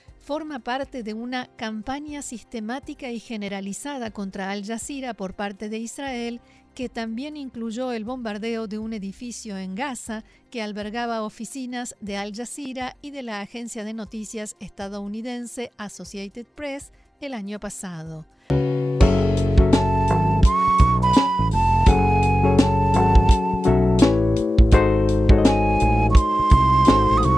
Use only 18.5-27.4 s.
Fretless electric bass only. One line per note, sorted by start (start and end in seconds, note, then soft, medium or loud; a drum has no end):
19.02 20.10 F#1 loud
20.10 20.41 G#1 medium
20.67 muted fretless electric bass stroke soft
20.81 21.12 B1 medium
21.39 21.50 A1 medium
21.53 21.84 F1 medium
21.88 22.96 F#1 medium
22.96 23.26 G#1 medium
23.53 muted fretless electric bass stroke soft
23.67 24.03 B1 medium
24.03 24.33 A1 loud
24.39 muted fretless electric bass stroke soft
24.60 24.74 A1 medium
24.74 25.76 G#1 medium
25.82 26.12 A1 medium
26.39 muted fretless electric bass stroke soft
26.53 26.83 C2 medium
26.89 27.07 G#1 medium
27.10 27.22 A1 medium
27.25 27.37 C2 medium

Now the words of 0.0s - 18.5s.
forma parte de una campaña sistemática y generalizada contra Al Jazeera por parte de Israel, que también incluyó el bombardeo de un edificio en Gaza que albergaba oficinas de Al Jazeera y de la agencia de noticias estadounidense Associated Press el año pasado.